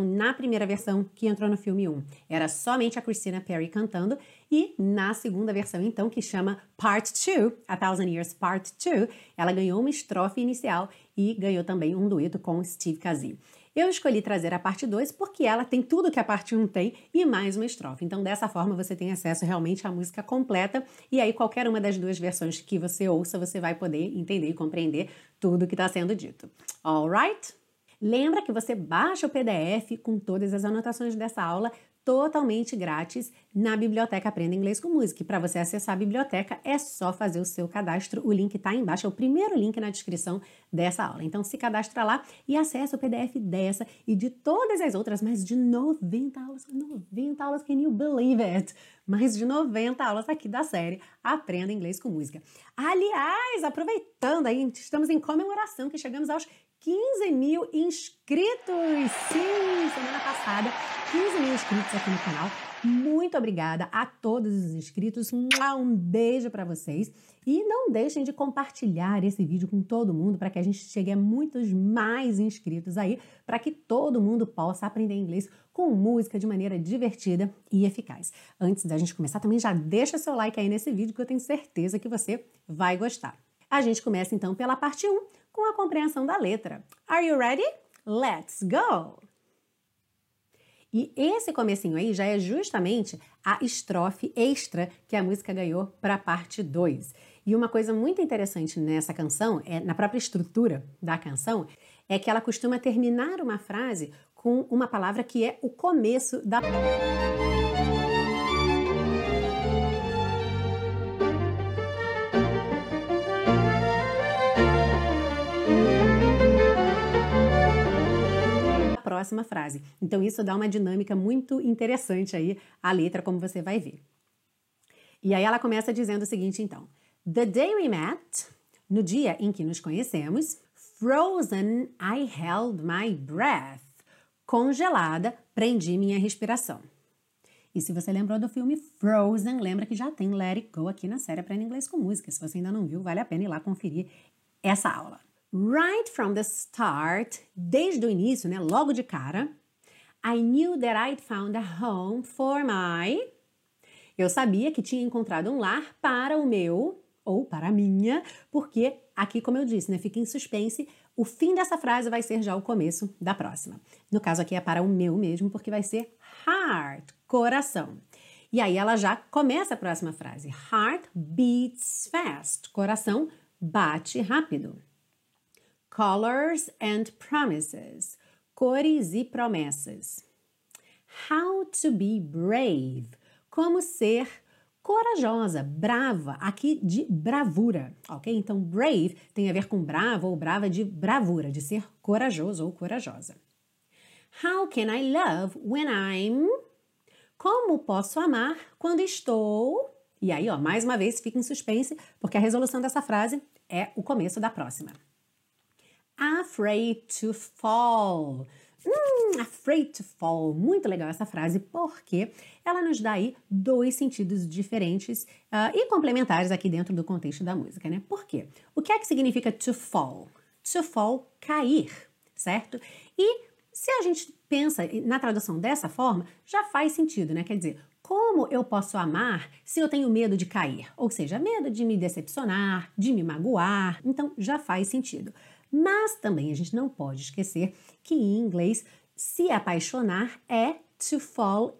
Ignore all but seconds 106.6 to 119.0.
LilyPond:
<<
  \new Staff \with { instrumentName = "Violin section" } { \time 3/4 \key g \minor \tempo 4 = 162 ees''16 f''16 g''8 a''8 bes''8 c'''8 a''8 | fis''16 g''16 a''8 bes''8 c'''8 d'''8 a''8 | c''16 d''16 ees''8 f''8 g''8 fis''8. a''16 | a''4 g''4 r4 |
d''8 r2 r8 | d''8 r2 r8 | d''8 r2 r8 | d''8 r2 r8 |
c''8 ees''8 c''8 ees''8 c''8 ees''8 | fis''8 d''8 fis''8 d''8 fis''8 d''8 | bes'8 d''8 bes'8 d''8 c''8 ees''8 | }
  \new Staff \with { instrumentName = "Violin section" } { \time 3/4 \key g \minor <ees' a'>8 <ees' a'>8 <ees' a'>8 <ees' a'>8 <ees' a'>8 <ees' a'>8 | <d' fis'>8 <d' fis'>8 <d' fis'>8 <d' fis'>8 <d' fis'>8 <d' fis'>8 | <bes g'>8 <bes g'>8 <c' aes'>8 <c' aes'>8 <c' a'>8 <c' a'>8 | <bes g'>8 <bes g'>8 <bes g'>8 <bes g'>8 <bes g'>8 <bes g'>8 |
r4 d''2 | bes'4 d''4 d''4 | f''2 g''4 | f''4 d''2 |
ees''4 c''2 | a'2 fis''4 | d''2. | }
  \new Staff \with { instrumentName = "Viola section" } { \time 3/4 \key g \minor c''4 c''4 a'4 | a'2 fis'4 | g'4 aes'4 a'4 | bes'2~ bes'8 r8 |
<bes g'>8 r2 r8 | <bes g'>8 r2 r8 | <bes f'>8 r2 r8 | <bes f'>8 r2 r8 |
<a a'>8 <c' c''>8 <a a'>8 <c' c''>8 <a a'>8 <c' c''>8 | <fis fis'>8 <a a'>8 <fis fis'>8 <a a'>8 <fis fis'>8 <a a'>8 | <g g'>8 <bes bes'>8 <g g'>8 <bes bes'>8 <c' a'>8 <a c''>8 | }
  \new Staff \with { instrumentName = "Cello section" } { \time 3/4 \key g \minor c,4 c,4 c,4 | d,4 d,4 d,4 | ees,4 c,4 d,4 | g,4 g,4 g,4 |
d'16 ees'16 f'8 g'8 a'8 bes'8 a'8 | g'16 f'16 g'8 d'8 ees'8 f'8 g'8 | f'16 g'16 a'8 bes'8 c''8 d''8 c''8 | bes'16 a'16 bes'8 f'8 ees'8 d'8 f'8 |
ees'16 f'16 g'8 a'8 bes'8 c''8 a'8 | fis'16 g'16 a'8 bes'8 c''8 d''8 a'8 | d'16 ees'16 f'8 g'8 a'8 f'8 ees'8 | }
  \new Staff \with { instrumentName = "Double bass section" } { \clef bass \time 3/4 \key g \minor c,4 c,4 c,4 | d,4 d,4 d,4 | ees,4 c,4 d,4 | g,,4 g,,4 g,,4 |
g,,4 r2 | bes,,4 r2 | bes,,4 r2 | d,4 r2 |
c,2. | d,2. | g,,2 c,4 | }
>>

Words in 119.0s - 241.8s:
próxima frase. Então isso dá uma dinâmica muito interessante aí à letra, como você vai ver. E aí ela começa dizendo o seguinte, então: The day we met, no dia em que nos conhecemos, frozen I held my breath. Congelada, prendi minha respiração. E se você lembrou do filme Frozen, lembra que já tem Let It Go aqui na série Aprenda Inglês com Música. Se você ainda não viu, vale a pena ir lá conferir essa aula. Right from the start, desde o início, né, logo de cara, I knew that I'd found a home for my eu sabia que tinha encontrado um lar para o meu ou para a minha, porque aqui, como eu disse, né, fica em suspense. O fim dessa frase vai ser já o começo da próxima. No caso aqui é para o meu mesmo, porque vai ser heart, coração. E aí ela já começa a próxima frase. Heart beats fast. Coração bate rápido. Colors and promises. Cores e promessas. How to be brave como ser corajosa, brava, aqui de bravura, ok? Então, brave tem a ver com bravo ou brava de bravura, de ser corajoso ou corajosa. How can I love when I'm? Como posso amar quando estou? E aí, ó, mais uma vez fica em suspense, porque a resolução dessa frase é o começo da próxima. Afraid to fall. Hum, afraid to fall. Muito legal essa frase, porque ela nos dá aí dois sentidos diferentes uh, e complementares aqui dentro do contexto da música, né? Por quê? O que é que significa to fall? To fall, cair, certo? E se a gente pensa na tradução dessa forma, já faz sentido, né? Quer dizer, como eu posso amar se eu tenho medo de cair? Ou seja, medo de me decepcionar, de me magoar. Então já faz sentido. Mas também a gente não pode esquecer que em inglês se apaixonar é to fall